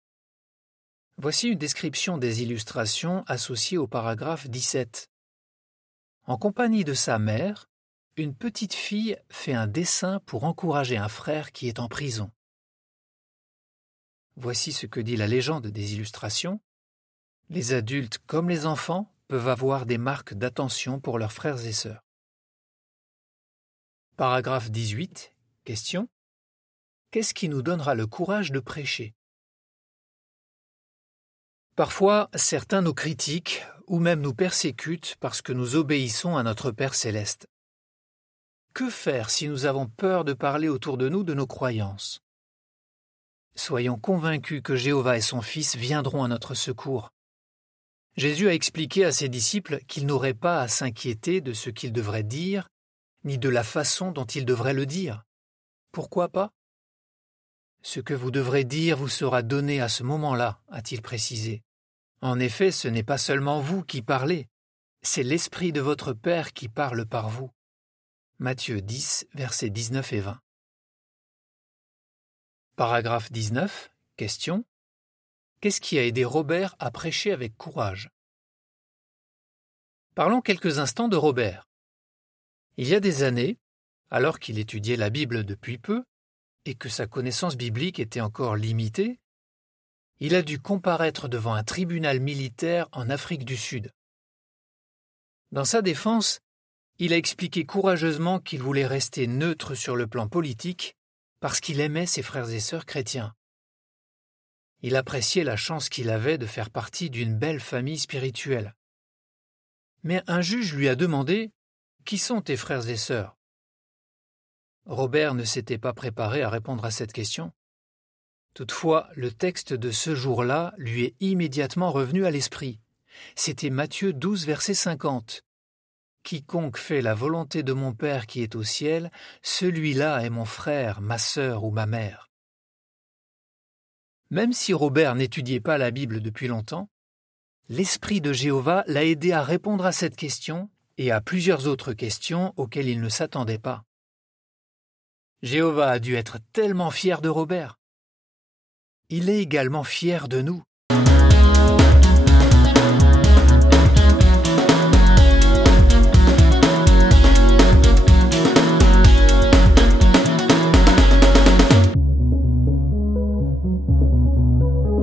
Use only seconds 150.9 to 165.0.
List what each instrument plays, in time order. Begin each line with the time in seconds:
Already playing: overdriven electric guitar B2, analog synth pad B3 C#4 E4 G#4 C#5
150.95 closed hi-hat
151.06 808-style bass C#2, overdriven electric guitar C#3, snare, closed hi-hat, ride
151.19 closed hi-hat
151.30 overdriven electric guitar G#3, kick, closed hi-hat, ride
151.43 closed hi-hat
151.55 closed hi-hat, ride
151.68 808-style bass C#2, closed hi-hat
151.79 808-style bass C#2, overdriven electric guitar C#3, snare, closed hi-hat, ride
151.92 kick, closed hi-hat
152.03 overdriven electric guitar F#3, closed hi-hat, ride
152.16 closed hi-hat
152.27 808-style bass C#2, overdriven electric guitar C#3, kick, closed hi-hat, ride
152.40 snare, closed hi-hat
152.51 overdriven electric guitar B2, kick, closed hi-hat, ride
152.65 overdriven electric guitar C#4, closed hi-hat
152.75 overdriven electric guitar B2, snare, closed hi-hat, ride
152.89 closed hi-hat
153.00 808-style bass C#2, overdriven electric guitar C#3, closed hi-hat
153.13 closed hi-hat
153.24 808-style bass C#2, overdriven electric guitar G#3, kick, closed hi-hat, ride
153.37 snare, closed hi-hat
153.48 overdriven electric guitar B2, closed hi-hat
153.61 closed hi-hat
153.72 overdriven electric guitar E3, snare, closed hi-hat, ride
153.85 kick, closed hi-hat
153.96 808-style bass C#2, overdriven electric guitar G#3, closed hi-hat, ride
154.10 closed hi-hat, ride
154.20 808-style bass F#1, overdriven electric guitar F#3, analog synth pad A#3 F#4, kick, closed hi-hat, ride
154.34 closed hi-hat
154.45 overdriven electric guitar E3, closed hi-hat, open hi-hat
154.58 overdriven electric guitar F#4, snare, closed hi-hat
154.69 overdriven electric guitar E3, snare, closed hi-hat, ride
154.82 closed hi-hat
154.93 808-style bass F#1, overdriven electric guitar F#3, snare, closed hi-hat, ride
155.07 closed hi-hat
155.17 overdriven electric guitar C#4, kick, closed hi-hat, ride
155.31 closed hi-hat
155.42 closed hi-hat, ride
155.55 808-style bass F#1, closed hi-hat
155.66 808-style bass F#1, overdriven electric guitar F#3, snare, closed hi-hat, ride
155.79 kick, closed hi-hat
155.90 overdriven electric guitar A#3, closed hi-hat, ride
156.03 closed hi-hat
156.14 808-style bass F#1, overdriven electric guitar F#3, kick, closed hi-hat, ride
156.27 snare, closed hi-hat
156.38 overdriven electric guitar E3, kick, closed hi-hat, ride
156.51 overdriven electric guitar F#4, closed hi-hat
156.63 overdriven electric guitar E3, snare, closed hi-hat, ride
156.76 closed hi-hat
156.87 808-style bass F#1, overdriven electric guitar F#3, closed hi-hat, ride
157.00 closed hi-hat
157.11 808-style bass F#1, overdriven electric guitar C#4, kick, closed hi-hat, ride
157.24 snare, closed hi-hat
157.35 closed hi-hat, ride
157.49 closed hi-hat
157.59 overdriven electric guitar F#3, snare, closed hi-hat, ride
157.73 kick, closed hi-hat
157.84 808-style bass F#1, overdriven electric guitar A#3, closed hi-hat, ride
157.97 closed hi-hat, ride
158.08 808-style bass F#1, overdriven electric guitar F#3, kick, closed hi-hat, ride
158.21 closed hi-hat
158.32 overdriven electric guitar E3, closed hi-hat, open hi-hat
158.45 overdriven electric guitar F#4, snare, closed hi-hat
158.56 overdriven electric guitar E3, snare, closed hi-hat, ride
158.69 closed hi-hat
158.80 808-style bass F#1, overdriven electric guitar F#3, snare, closed hi-hat, ride
158.94 closed hi-hat
159.04 overdriven electric guitar C#4, kick, closed hi-hat, ride
159.18 closed hi-hat
159.29 closed hi-hat, ride
159.42 808-style bass F#1, closed hi-hat
159.53 808-style bass F#1, overdriven electric guitar F#3, snare, closed hi-hat, ride
159.66 kick, closed hi-hat
159.77 overdriven electric guitar A#3, snare, closed hi-hat, ride
159.91 closed hi-hat
160.01 808-style bass F#1, overdriven electric guitar F#3, closed hi-hat, ride
160.14 snare, closed hi-hat, ride
160.26 overdriven electric guitar E3, closed hi-hat
160.39 overdriven electric guitar F#4, closed hi-hat, ride
160.50 overdriven electric guitar E3, snare, closed hi-hat, ride
160.63 closed hi-hat
160.74 808-style bass F#1, overdriven electric guitar F#3, snare, closed hi-hat, ride
160.87 snare, closed hi-hat, ride
160.98 808-style bass F#1, overdriven electric guitar C#4, snare, closed hi-hat, ride
161.11 snare, closed hi-hat
161.22 snare, closed hi-hat, ride
161.35 snare, closed hi-hat, ride
161.46 overdriven electric guitar F#3, snare, closed hi-hat, ride
161.59 snare, closed hi-hat, ride
161.70 808-style bass F#2, overdriven electric guitar A#3, snare, closed hi-hat, ride
161.84 closed hi-hat, ride
161.95 808-style bass C#2, overdriven electric guitar C#3, analog synth pad B3 C#4 E4 G#4 C#5, ride
162.19 overdriven electric guitar B2, open hi-hat
162.32 overdriven electric guitar C#4, snare
162.43 overdriven electric guitar B2, ride
162.67 overdriven electric guitar C#3, snare, ride
162.92 overdriven electric guitar G#3, ride
163.16 digital synth lead B4, ride
163.29 digital synth lead B4
163.40 overdriven electric guitar C#3, ride
163.64 overdriven electric guitar F#3, ride
163.88 808-style bass C#2, overdriven electric guitar C#3, ride
164.01 snare
164.12 overdriven electric guitar B2, ride
164.25 overdriven electric guitar C#4
164.36 overdriven electric guitar B2, ride
164.61 overdriven electric guitar C#3, digital synth lead B4, ride
164.85 overdriven electric guitar G#3, digital synth lead G#4, ride
164.98 snare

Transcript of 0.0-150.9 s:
Voici une description des illustrations associées au paragraphe 17. En compagnie de sa mère, une petite fille fait un dessin pour encourager un frère qui est en prison. Voici ce que dit la légende des illustrations. Les adultes comme les enfants peuvent avoir des marques d'attention pour leurs frères et sœurs. Paragraphe 18. Question. Qu'est-ce qui nous donnera le courage de prêcher? Parfois, certains nous critiquent ou même nous persécutent parce que nous obéissons à notre Père céleste. Que faire si nous avons peur de parler autour de nous de nos croyances? Soyons convaincus que Jéhovah et son Fils viendront à notre secours. Jésus a expliqué à ses disciples qu'ils n'auraient pas à s'inquiéter de ce qu'ils devraient dire, ni de la façon dont ils devraient le dire. Pourquoi pas? Ce que vous devrez dire vous sera donné à ce moment-là, a-t-il précisé. En effet, ce n'est pas seulement vous qui parlez, c'est l'Esprit de votre Père qui parle par vous. Matthieu 10, versets 19 et 20. Paragraphe 19. Question. Qu'est-ce qui a aidé Robert à prêcher avec courage? Parlons quelques instants de Robert. Il y a des années, alors qu'il étudiait la Bible depuis peu, et que sa connaissance biblique était encore limitée, il a dû comparaître devant un tribunal militaire en Afrique du Sud. Dans sa défense, il a expliqué courageusement qu'il voulait rester neutre sur le plan politique parce qu'il aimait ses frères et sœurs chrétiens. Il appréciait la chance qu'il avait de faire partie d'une belle famille spirituelle. Mais un juge lui a demandé Qui sont tes frères et sœurs? Robert ne s'était pas préparé à répondre à cette question. Toutefois, le texte de ce jour-là lui est immédiatement revenu à l'esprit. C'était Matthieu 12, verset 50. Quiconque fait la volonté de mon Père qui est au ciel, celui-là est mon frère, ma sœur ou ma mère. Même si Robert n'étudiait pas la Bible depuis longtemps, l'Esprit de Jéhovah l'a aidé à répondre à cette question et à plusieurs autres questions auxquelles il ne s'attendait pas. Jéhovah a dû être tellement fier de Robert. Il est également fier de nous